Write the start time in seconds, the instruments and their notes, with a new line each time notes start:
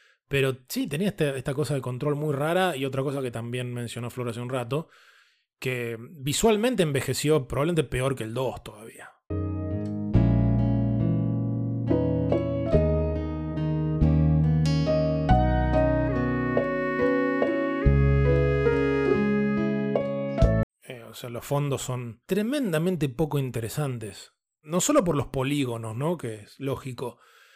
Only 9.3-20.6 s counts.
Already playing: fingered electric bass D#2, steel-string acoustic guitar D#3 G#3 D#4, felt piano G#4 D#5
9.30 steel-string acoustic guitar F#2
9.71 steel-string acoustic guitar G#2
10.14 fingered electric bass A#1, steel-string acoustic guitar A#2 G#3 C#4 E4
10.59 steel-string acoustic guitar C#4
11.00 steel-string acoustic guitar E3
11.87 steel-string acoustic guitar E2 C#4, felt piano D#4 B4
12.30 steel-string acoustic guitar E4, felt piano E4 C#5
12.66 felt piano E5
12.71 steel-string acoustic guitar D#2 B3 D#4, fingered electric bass D#2, felt piano G#4 D#5
13.16 steel-string acoustic guitar D#4
13.56 steel-string acoustic guitar D#3 D#4
14.01 fingered electric bass D#2, steel-string acoustic guitar D#2 A#3 C#4 G4
14.44 steel-string acoustic guitar B3
14.65 steel-string acoustic guitar C#4
14.86 steel-string acoustic guitar D#3 G4, felt piano D#5
15.29 fingered electric bass B1, steel-string acoustic guitar B2, clarinet D#4, felt piano D#5 F#5
15.73 steel-string acoustic guitar C#4, felt piano D#5
16.08 clarinet G#4
16.13 steel-string acoustic guitar B3, clarinet F#4
16.57 felt piano C#5
16.99 steel-string acoustic guitar C#4, felt piano B4
17.42 felt piano C#5
17.47 felt piano E4
17.83 fingered electric bass C#2, steel-string acoustic guitar C#3, clarinet G#4
18.25 felt piano B4
18.29 steel-string acoustic guitar E4
18.66 felt piano A#4
18.72 steel-string acoustic guitar C#4
19.06 felt piano F#4
19.10 steel-string acoustic guitar G#3, felt piano G#4
19.57 steel-string acoustic guitar E4
19.95 felt piano C#5
20.00 steel-string acoustic guitar G#4
20.38 fingered electric bass A1, felt piano E5, kick
20.42 steel-string acoustic guitar A2, clarinet A4, felt piano C#5, closed hi-hat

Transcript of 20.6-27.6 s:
Eh, o sea, los fondos son tremendamente poco interesantes. No solo por los polígonos, ¿no? Que es lógico.